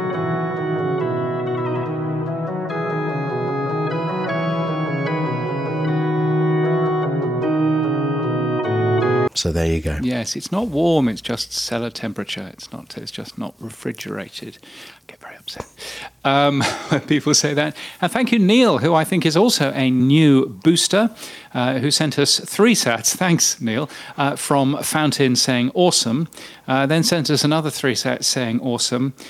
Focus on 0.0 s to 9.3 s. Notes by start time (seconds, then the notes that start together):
Already playing: F#3
0.14 E3 F#4
0.57 D#3
0.80 C#3
1.01 B2 E4
1.47 F#4
1.57 E4
1.66 D#4
1.75 E4
1.87 D#3
2.27 E3
2.48 F#3
2.70 E3 G#4
2.91 D#3
3.10 C#3
3.31 B2
3.48 C#3
3.70 D#3
3.91 E3 B4
4.09 F#3
4.28 E3 C#5
4.68 D#3
4.87 C#3
5.06 D#3 B4
5.27 B2
5.48 C#3
5.66 D#3
5.88 F#4
6.66 E3
6.86 D#3
7.03 C#3
7.23 B2
7.43 D#3 D#4
7.84 C#3
8.24 B2
8.65 A2 F#4
9.01 B2 G#4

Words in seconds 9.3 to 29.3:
So there you go. Yes, it's not warm. It's just cellar temperature. It's not. It's just not refrigerated. I get very upset um, when people say that. And thank you, Neil, who I think is also a new booster, uh, who sent us three sats. Thanks, Neil, uh, from Fountain saying awesome. Uh, then sent us another three sats saying awesome.